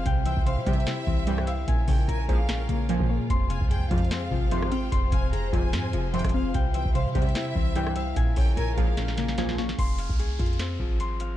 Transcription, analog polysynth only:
\new Staff \with { instrumentName = "Analog polysynth" } { \clef bass \time 4/4 \key f \minor \tempo 4 = 148 r4. <g,, e, c>16 r4 r16 <c, g, e>8 r8 | r4. <des, bes, f>16 r4 r16 <des, bes, f>8 r8 | r4. <aes,, f, c>16 r4 r16 <aes,, f, c>8 r8 | r4. <aes,, f, c>16 r4 r16 <aes,, f, c>8 r8 |
r4. <g,, e, c>16 r4 r16 <c, g, e>8 r8 | r4. <des, bes, f>16 r4 r16 <des, bes, f>8 r8 | r1 | }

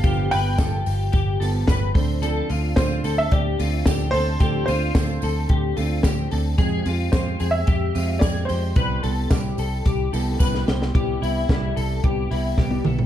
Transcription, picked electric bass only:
\new Staff \with { instrumentName = "Picked electric bass" } { \clef bass \time 4/4 \key c \major \tempo 4 = 110 g,,8 g,,8 g,,8 g,,8 g,,8 g,,8 g,,8 d,8~ | d,8 d,8 d,8 d,8 d,8 d,8 d,8 d,8 | d,8 d,8 d,8 d,8 d,8 d,8 d,8 d,8 | f,8 f,8 f,8 f,8 f,8 f,8 f,8 f,8 |
c,8 c,8 c,8 c,8 c,8 c,8 c,8 c,8 | c,8 c,8 c,8 c,8 c,8 c,8 c,8 b,,8 | }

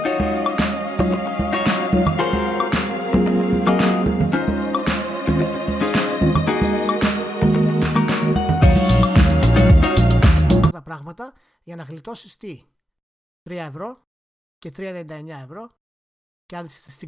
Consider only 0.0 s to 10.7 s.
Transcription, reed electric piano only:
\new Staff \with { instrumentName = "Reed electric piano" } { \time 4/4 \key ees \dorian \tempo 4 = 112 r4. r16 <ges ees' f' des''>16 r4. <ges ees' f' des''>16 r16 | r4. r16 <ges bes c' f' aes'>4 <ges bes c' aes' f''>4~ <ges bes c' aes' f''>16 | r4. r16 <ees c' des' f'>16 r4. <ees c' des' f'>16 r16 | r4. r16 <ees aes bes ges'>4 <ees aes bes ges'>16 r16 <ees aes bes ges'>16 r8 |
<ges ees' des'' f''>4. r16 <ges ees' f' des''>16 r4. <ges ees' f' des''>16 r16 | }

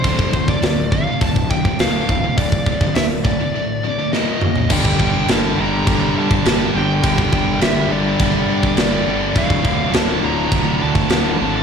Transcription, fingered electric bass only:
\new Staff \with { instrumentName = "Fingered electric bass" } { \clef bass \time 4/4 \key g \dorian \tempo 4 = 103 d,,8 d,,8 d,,4 d,,4 d,,8 d,,8 | d,,8 d,,8 d,,4 r2 | g,,8 g,,8 g,,8 g,,8 g,,8 g,8 g,,8 g,,8 | g,,8 g,,8 g,,8 g,,8 g,,8 g,8 g,,8 g,,8 |
d,,8 d,,8 d,,8 d,,8 d,,8 d,8 d,,8 gis,,8 | }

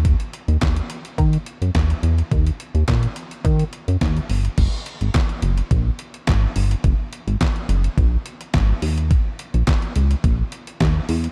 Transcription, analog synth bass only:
\new Staff \with { instrumentName = "Analog synth bass" } { \clef bass \time 4/4 \key fis \major \tempo 4 = 106 dis,8 r16 dis,16 dis,8 r8 dis8 r16 fis,16 dis,8 e,8 | dis,8 r16 dis,16 ais,8 r8 dis8 r16 fis,16 dis,8 g,,8 | fis,,16 r8 gis,,16 r8 fis,,8 ais,,8 r8 gis,,8 g,,8 | fis,,16 r8 gis,,16 r8 fis,,8 ais,,8 r8 gis,,8 dis,8~ |
dis,16 r8 ais,,16 r8 cis,8 ais,,8 r8 dis,8 e,8 | }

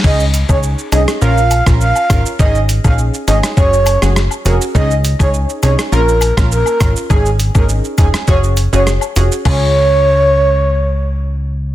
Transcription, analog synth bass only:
\new Staff \with { instrumentName = "Analog synth bass" } { \clef bass \time 4/4 \key des \major \tempo 4 = 102 des,8. des,8 r16 c,16 r16 bes,,8. bes,,8 r16 aes,,16 r16 | aes,,8. bes,,8 r16 aes,,16 r16 ges,,8. ges,,8 r16 f,,16 r16 | des,8. des,8 r16 c,16 r16 bes,,8. bes,,8 r16 aes,,16 r16 | aes,,8. aes,,8 r16 f,,16 r16 ges,,8. ges,,8 r16 f,,16 r16 |
des,1 | }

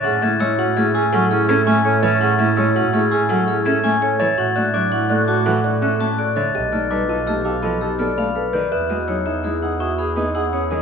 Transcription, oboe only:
\new Staff \with { instrumentName = "Oboe" } { \time 6/4 \key a \major \tempo 4 = 166 cis'8 cis'8 cis'8 cis'8 cis'8 cis'8 cis'8 cis'8 cis'8 cis'8 cis'8 cis'8 | cis'8 cis'8 cis'8 cis'8 cis'8 cis'8 cis'8 cis'8 cis'8 cis'8 cis'8 r8 | fis'8 fis'8 fis'8 fis'8 fis'8 fis'8 fis'8 fis'8 fis'8 fis'8 fis'8 r8 | a'8 a'8 a'8 a'8 a'8 a'8 a'8 a'8 a'8 a'8 a'8 r8 |
\key e \major gis'8 gis'8 gis'8 gis'8 gis'8 gis'8 gis'8 gis'8 gis'8 gis'8 gis'8 gis'8 | }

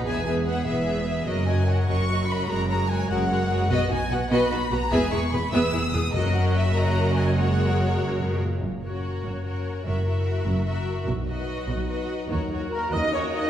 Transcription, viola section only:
\new Staff \with { instrumentName = "Viola section" } { \time 6/8 \key fis \mixolydian \tempo 4. = 98 <b gis'>8 <b gis'>8 <b gis'>8 <b gis'>8 <b gis'>8 <b gis'>8 | <fis fis'>8 <fis fis'>8 <fis fis'>8 <fis fis'>8 <fis fis'>8 <fis fis'>8 | <gis fis'>8 <gis fis'>8 <gis fis'>8 <gis fis'>8 <gis fis'>8 <gis fis'>8 | <b fis'>8 <b fis'>8 <b fis'>8 <b fis'>8 <b fis'>8 <b fis'>8 |
<b gis'>8 <b gis'>8 <b gis'>8 <b gis'>8 <b gis'>8 <b gis'>8 | <fis fis'>4. <fis fis'>4. | <gis fis'>2~ <gis fis'>8 r8 | \key fis \major r8 fis'4. fis'4 |
fis'8 fis'4. fis'4 | r8 fis'4. fis'4 | fis'8 fis'4. fis'4 | }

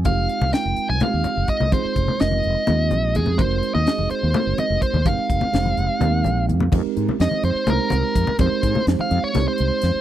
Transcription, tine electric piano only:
\new Staff \with { instrumentName = "Tine electric piano" } { \time 7/8 \key f \minor \tempo 4 = 126 << { r2. r8 | r2. r8 | r2. r8 | r2 r8 g''8 f''8 |
r2. r8 | r2. r8 | } \\ { <aes c' ees' f' g'>4 <aes c' ees' f' bes'>4 <aes c' ees' f' g'>4. | <aes c' ees' f' aes'>4 <aes c' ees' f' bes'>4 <aes c' ees' f' g'>4. | <aes c' ees' ges' bes'>4 <aes c' ees' ges' aes'>4 <aes c' ees' ges' bes'>4. | <aes c' ees' g' bes'>4 <aes c' ees' g' c''>4 <aes c' ees' g' bes'>4. |
<aes c' ees' g' bes'>4 <aes c' ees' g' c''>4 <aes c' ees' g' c''>4. | <aes c' ees' g' bes'>4 <aes c' ees' g' c''>4 <aes c' ees' g' c''>4. | } >> }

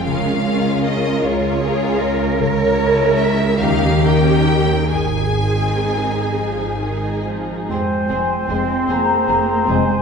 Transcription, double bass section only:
\new Staff \with { instrumentName = "Double bass section" } { \clef bass \time 6/8 \key aes \major \tempo 4. = 50 des,4. des,4. | des,4. ees,4. | aes,,4. aes,,4. | \key f \minor f,,8 f,,8 f,,8 f,,8 f,,8 f,,8 | }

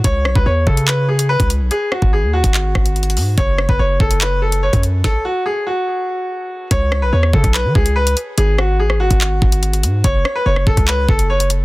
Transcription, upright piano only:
\new Staff \with { instrumentName = "Upright piano" } { \time 4/4 \key cis \minor \tempo 4 = 144 cis''8. b'16 cis''8 a'8 b'8 gis'8 b'8 r8 | gis'8 fis'8 gis'8 fis'2~ fis'8 | cis''8. b'16 cis''8 a'8 b'8 a'8 cis''8 r8 | a'8 fis'8 gis'8 fis'2~ fis'8 |
cis''8. b'16 cis''8 a'8 b'8 gis'8 b'8 r8 | gis'8 fis'8 gis'8 fis'2~ fis'8 | cis''8. b'16 cis''8 a'8 b'8 a'8 cis''8 r8 | }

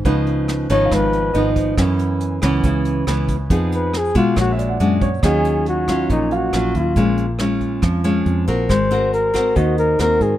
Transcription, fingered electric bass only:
\new Staff \with { instrumentName = "Fingered electric bass" } { \clef bass \time 4/4 \key cis \dorian \tempo 4 = 139 cis,4. gis,,8 gis,,4 gis,,4 | fis,4. cis,8 cis,4 cis,4 | f,4. ces8 ais,,4 fis,4 | \key ees \minor ees,2 bes,,4 bes,,8 ees,8 |
bes,,2 f,4 f,8 bes,,8 | aes,,2 ees,4 ees,8 aes,8 | }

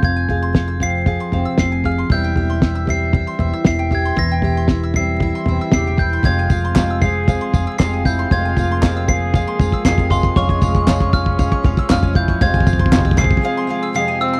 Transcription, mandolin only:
\new Staff \with { instrumentName = "Mandolin" } { \time 4/4 \key f \minor \tempo 4 = 116 <f'' aes'' c'''>16 aes''16 f''16 c'''16 f''16 e'''16 f''8 f''16 c'''16 f''16 e'''16 f''16 aes''16 f''16 c'''16 | e''16 g''16 e''16 c'''16 e''16 e'''16 e''8 e''16 c'''16 e''16 e'''16 e''16 g''16 e''16 c'''16 | e''16 g''16 e''16 c'''16 e''16 e'''16 e''8 e''16 c'''16 e''16 e'''16 e''16 g''16 e''16 c'''16 | f''16 aes''16 f''16 c'''16 f''16 e'''16 f''8 f''16 c'''16 f''16 e'''16 f''16 aes''16 f''16 c'''16 |
f''16 aes''16 f''16 c'''16 f''16 e'''16 f''8 f''16 c'''16 f''16 e'''16 f''16 aes''16 f''16 c'''16 | f''16 aes''16 f''16 des'''16 f''16 des'''16 f''8 f''16 des'''16 f''16 e'''16 f''16 aes''16 f''16 des'''16 | f''16 aes''16 f''16 c'''16 f''16 e'''16 f''8 f''16 c'''16 f''16 e'''16 f''16 aes''16 f''16 c'''16 | }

